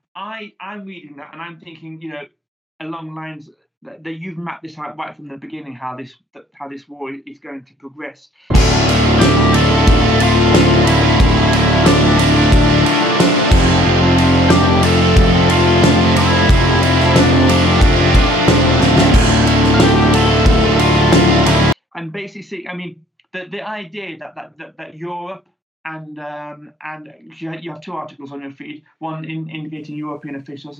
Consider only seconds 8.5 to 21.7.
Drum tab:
CC |x---------------|--------------x-|----------------|----------------|
RD |--x-x-x-x-x-x-x-|x-x-x-x-x-x-x---|--x-x-x-x-x-x-x-|x-x-x-x-x-x-x---|
SD |----o-------o---|----o-------o---|----o-------o---|---oo-------o-oo|
BD |o-------o-------|o-------o-----o-|--------o-------|o-------o-o-----|

CC |x---------------|
RD |--x-x-x-x-x-x-x-|
SD |---oo-------o---|
BD |o-------o-------|